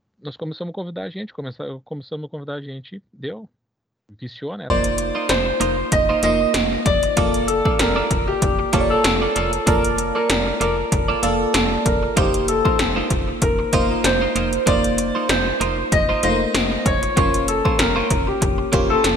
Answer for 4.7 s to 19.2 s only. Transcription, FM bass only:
4.70 5.12 F1 loud
5.29 5.52 F1 medium
5.61 5.83 F1 medium
5.92 6.15 F1 medium
6.23 6.46 F1 medium
6.54 6.77 F1 loud
6.86 7.08 F1 loud
7.17 7.62 F1 loud
7.79 8.02 F1 loud
8.11 8.33 F1 medium
8.42 8.65 F1 loud
8.73 8.96 F1 medium
9.05 9.27 F1 loud
9.36 9.59 F1 medium
9.67 10.12 F1 loud
10.30 10.52 F1 loud
10.61 10.83 F1 loud
10.92 11.15 F1 loud
11.23 11.46 F1 medium
11.55 11.77 F1 loud
11.86 12.08 F1 medium
12.17 12.62 F1 loud
12.80 13.02 F1 loud
13.11 13.33 F1 medium
13.42 13.65 F1 medium
13.73 13.96 F1 medium
14.04 14.27 F1 loud
14.36 14.58 F1 medium
14.67 15.12 F1 loud
15.29 15.52 F1 loud
15.61 15.83 F1 medium
15.92 16.15 F1 loud
16.23 16.46 F1 medium
16.55 16.77 F1 medium
16.86 17.08 F1 medium
17.17 17.62 F1 loud
17.79 18.02 F1 medium
18.11 18.33 F1 loud
18.42 18.65 F1 loud
18.73 18.96 F1 medium
19.05 19.16 F1 loud

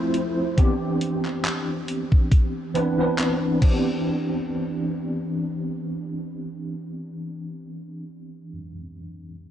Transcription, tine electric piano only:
0.00 0.60 F3 medium
0.00 0.60 A3 medium
0.00 0.58 C4 medium
0.00 0.59 E4 medium
0.00 0.60 C5 loud
0.56 2.70 E3 medium
0.56 2.71 B3 medium
0.56 2.71 C4 medium
0.56 2.71 D4 medium
0.56 2.72 G4 loud
2.74 2.93 E3 medium
2.74 2.93 B3 medium
2.74 2.93 C4 medium
2.74 2.93 D4 medium
2.74 2.93 B4 loud
2.97 3.59 E3 medium
2.97 3.60 B3 medium
2.97 3.61 C4 medium
2.97 3.62 D4 medium
2.97 3.63 B4 medium
3.60 8.51 E3 medium
3.60 8.52 B3 medium
3.60 8.53 C4 medium
3.60 8.54 D4 medium
3.64 8.55 G4 medium

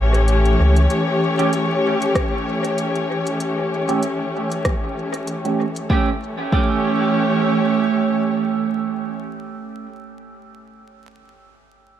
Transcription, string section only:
0.00 5.89 E3 medium
0.00 5.90 A3 medium
0.00 5.90 C#4 medium
0.00 5.90 G4 medium
0.00 5.90 C#5 medium
5.90 9.16 E3 medium
6.01 9.16 A3 medium
6.10 9.16 C#4 medium
6.19 9.16 G4 medium
6.29 9.16 C#5 medium

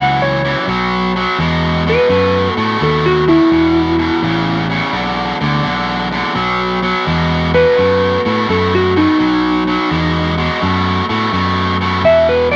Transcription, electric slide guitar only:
0.00 0.22 F#5 medium
0.22 0.67 C#5 loud
1.89 2.52 B4 loud
2.52 2.80 A4 loud
2.83 3.05 A4 medium
3.06 3.28 F#4 medium
3.28 4.66 E4 medium
7.54 8.46 B4 loud
8.50 8.72 A4 medium
8.75 8.96 F#4 medium
8.97 10.34 D#4 medium
12.05 12.27 E5 loud
12.29 12.51 B4 medium
12.52 12.55 D5 medium

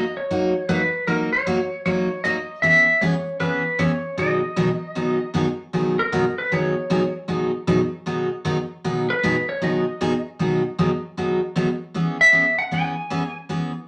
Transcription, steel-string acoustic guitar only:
0.31 0.52 F#3 medium
0.31 0.52 A#3 medium
0.31 0.52 D#4 medium
0.31 0.53 F#4 medium
0.69 0.81 F#3 medium
0.69 0.81 A#3 medium
0.69 0.81 D#4 medium
0.69 0.81 F#4 medium
1.07 1.29 F#3 medium
1.07 1.30 A#3 medium
1.07 1.30 D#4 medium
1.07 1.30 F#4 medium
1.47 1.58 F#3 medium
1.47 1.58 A#3 medium
1.47 1.58 D#4 medium
1.47 1.59 F#4 medium
1.86 2.07 F#3 medium
1.86 2.07 A#3 medium
1.86 2.08 D#4 medium
1.86 2.08 F#4 medium
2.24 2.36 F#3 medium
2.24 2.36 A#3 medium
2.24 2.36 D#4 medium
2.24 2.36 F#4 medium
2.63 2.85 E3 soft
2.63 2.85 B3 medium
2.63 2.85 C#4 medium
2.63 2.85 G#4 medium
3.01 3.13 E3 medium
3.01 3.13 B3 medium
3.01 3.13 C#4 medium
3.01 3.14 G#4 loud
3.40 3.62 E3 medium
3.40 3.62 B3 medium
3.40 3.62 C#4 medium
3.40 3.62 G#4 medium
3.79 3.90 E3 medium
3.79 3.91 B3 medium
3.79 3.91 C#4 medium
3.79 3.91 G#4 medium
4.18 4.40 B2 medium
4.18 4.40 D#3 medium
4.18 4.40 F#3 medium
4.18 4.40 B3 medium
4.18 4.40 D#4 medium
4.18 4.40 G#4 medium
4.56 4.68 B2 medium
4.56 4.68 D#3 medium
4.56 4.68 F#3 medium
4.56 4.68 B3 medium
4.56 4.69 D#4 medium
4.56 4.69 G#4 medium
4.95 5.17 B2 medium
4.95 5.17 D#3 medium
4.95 5.18 F#3 medium
4.95 5.18 B3 medium
4.95 5.18 D#4 medium
4.95 5.18 G#4 medium
5.34 5.46 B2 medium
5.34 5.46 D#3 medium
5.34 5.46 F#3 medium
5.34 5.46 B3 medium
5.34 5.46 D#4 medium
5.34 5.46 G#4 medium
5.73 5.95 B2 medium
5.73 5.95 D#3 medium
5.73 5.95 F#3 medium
5.73 5.96 B3 medium
5.73 5.96 D#4 medium
5.73 5.96 G#4 medium
6.12 6.24 B2 medium
6.12 6.24 D#3 medium
6.12 6.24 F#3 medium
6.12 6.24 B3 medium
6.12 6.24 D#4 medium
6.12 6.24 G#4 medium
6.52 6.73 B2 medium
6.52 6.73 D#3 medium
6.52 6.73 F#3 medium
6.52 6.73 B3 medium
6.52 6.73 D#4 medium
6.52 6.74 G#4 medium
6.90 7.01 B2 medium
6.90 7.02 D#3 medium
6.90 7.02 F#3 medium
6.90 7.02 B3 medium
6.90 7.02 D#4 medium
6.90 7.02 G#4 medium
7.28 7.50 B2 medium
7.28 7.50 D#3 medium
7.28 7.50 F#3 medium
7.28 7.51 B3 medium
7.28 7.51 D#4 medium
7.28 7.51 G#4 medium
7.67 7.79 B2 medium
7.67 7.79 D#3 medium
7.67 7.79 F#3 medium
7.67 7.79 B3 medium
7.67 7.79 D#4 medium
7.67 7.79 G#4 medium
8.06 8.28 B2 medium
8.06 8.28 D#3 medium
8.06 8.28 F#3 medium
8.06 8.28 B3 medium
8.06 8.29 D#4 medium
8.06 8.29 G#4 medium
8.45 8.57 B2 medium
8.45 8.57 D#3 medium
8.45 8.57 F#3 medium
8.45 8.57 B3 medium
8.45 8.57 D#4 medium
8.45 8.57 G#4 medium
8.84 9.06 B2 medium
8.84 9.06 D#3 medium
8.84 9.06 F#3 medium
8.84 9.06 B3 medium
8.84 9.06 D#4 medium
8.84 9.07 G#4 medium
9.23 9.35 B2 medium
9.23 9.35 D#3 medium
9.23 9.35 F#3 medium
9.23 9.35 B3 medium
9.23 9.35 D#4 medium
9.23 9.35 G#4 medium
9.62 9.84 B2 medium
9.62 9.84 D#3 medium
9.62 9.84 F#3 medium
9.62 9.84 B3 medium
9.62 9.84 D#4 medium
9.62 9.84 G#4 medium
10.01 10.12 B2 medium
10.01 10.12 D#3 medium
10.01 10.12 F#3 medium
10.01 10.12 B3 medium
10.01 10.13 D#4 medium
10.01 10.13 G#4 medium
10.39 10.61 B2 soft
10.39 10.61 D#3 medium
10.39 10.61 F#3 medium
10.39 10.62 B3 medium
10.39 10.62 D#4 medium
10.39 10.62 G#4 medium
10.79 10.90 B2 medium
10.79 10.90 D#3 medium
10.79 10.90 F#3 medium
10.79 10.90 B3 medium
10.79 10.90 D#4 medium
10.79 10.90 G#4 medium
11.17 11.39 B2 medium
11.17 11.39 D#3 medium
11.17 11.39 F#3 medium
11.17 11.39 B3 medium
11.17 11.39 D#4 medium
11.17 11.39 G#4 medium
11.56 11.67 B2 medium
11.56 11.67 D#3 medium
11.56 11.67 F#3 medium
11.56 11.68 B3 medium
11.56 11.68 D#4 medium
11.56 11.68 G#4 medium
11.94 12.16 E3 medium
11.94 12.17 B3 medium
11.94 12.17 C#4 medium
11.94 12.17 G#4 medium
12.32 12.44 E3 medium
12.32 12.44 B3 medium
12.32 12.45 C#4 medium
12.32 12.45 G#4 medium
12.71 12.94 E3 medium
12.71 12.94 B3 medium
12.71 12.94 C#4 medium
12.71 12.94 G#4 medium
13.10 13.22 E3 medium
13.10 13.22 B3 medium
13.10 13.22 C#4 medium
13.10 13.23 G#4 medium
13.49 13.71 E3 medium
13.49 13.71 B3 medium
13.49 13.71 C#4 medium
13.49 13.72 G#4 medium

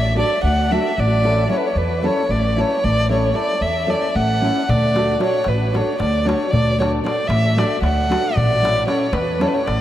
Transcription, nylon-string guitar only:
0.15 0.34 A3 medium
0.15 0.35 D4 medium
0.15 0.35 F#4 medium
0.15 0.36 A4 medium
0.71 0.90 A3 medium
0.71 0.90 D4 medium
0.71 0.90 F#4 medium
0.71 0.90 A4 medium
1.24 1.42 A3 medium
1.24 1.42 C#4 medium
1.24 1.43 E4 medium
1.24 1.43 A4 medium
1.48 1.67 A3 medium
1.48 1.67 C#4 medium
1.48 1.67 E4 soft
1.48 1.68 A4 medium
2.02 2.21 A3 medium
2.02 2.21 C#4 medium
2.02 2.22 E4 medium
2.02 2.22 A4 medium
2.56 2.75 A3 medium
2.56 2.75 C#4 medium
2.56 2.76 E4 medium
2.56 2.76 A4 medium
3.09 3.28 A3 medium
3.09 3.28 C#4 soft
3.09 3.28 E4 soft
3.09 3.28 A4 medium
3.34 3.52 A3 soft
3.34 3.52 C#4 soft
3.34 3.53 E4 soft
3.34 3.53 A4 medium
3.87 4.06 A3 medium
3.87 4.06 C#4 medium
3.87 4.07 E4 medium
3.87 4.07 A4 medium
4.41 4.60 A3 medium
4.41 4.61 C#4 medium
4.41 4.61 E4 medium
4.41 4.61 A4 medium
4.94 5.13 A3 medium
4.94 5.13 D4 soft
4.94 5.13 F#4 medium
4.94 5.14 A4 medium
5.19 5.38 A3 medium
5.19 5.38 D4 soft
5.19 5.38 F#4 soft
5.19 5.38 A4 medium
5.73 5.91 A3 medium
5.73 5.92 D4 medium
5.73 5.92 F#4 medium
5.73 5.92 A4 medium
6.25 6.44 A3 medium
6.25 6.45 D4 medium
6.25 6.45 F#4 medium
6.25 6.45 A4 medium
6.79 6.97 A3 medium
6.79 6.98 D4 medium
6.79 6.98 F#4 medium
6.79 6.98 A4 medium
7.04 7.22 A3 medium
7.04 7.22 D4 soft
7.04 7.22 F#4 soft
7.04 7.22 A4 medium
7.56 7.75 A3 medium
7.56 7.75 D4 medium
7.56 7.76 F#4 medium
7.56 7.76 A4 medium
8.10 8.29 A3 medium
8.10 8.29 D4 medium
8.10 8.29 F#4 medium
8.10 8.30 A4 medium
8.62 8.81 A3 medium
8.62 8.81 C#4 soft
8.62 8.81 E4 medium
8.62 8.82 A4 medium
8.87 9.05 A3 soft
8.87 9.05 C#4 medium
8.87 9.06 E4 soft
8.87 9.06 A4 medium
9.39 9.58 A3 medium
9.39 9.59 C#4 medium
9.39 9.59 E4 medium
9.39 9.59 A4 medium

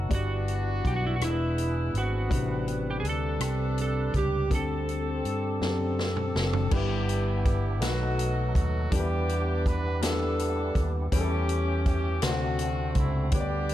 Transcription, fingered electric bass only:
0.10 0.80 G1 medium
0.84 1.18 B1 medium
1.19 1.90 E1 medium
1.94 2.28 G#1 medium
2.31 3.01 A1 medium
3.03 3.38 D2 medium
3.39 4.10 C2 medium
4.14 4.48 C#2 medium
4.50 5.21 D2 medium
5.25 5.59 G2 medium
5.61 6.31 F#2 medium
6.35 6.69 F#1 medium
6.71 7.82 G1 medium
7.82 8.51 B1 medium
8.55 8.89 D#2 medium
8.92 10.71 E2 medium
10.75 11.09 D#2 medium
11.12 12.18 E2 medium
12.23 12.92 D2 medium
12.95 13.29 C#2 medium
13.33 13.73 D2 loud

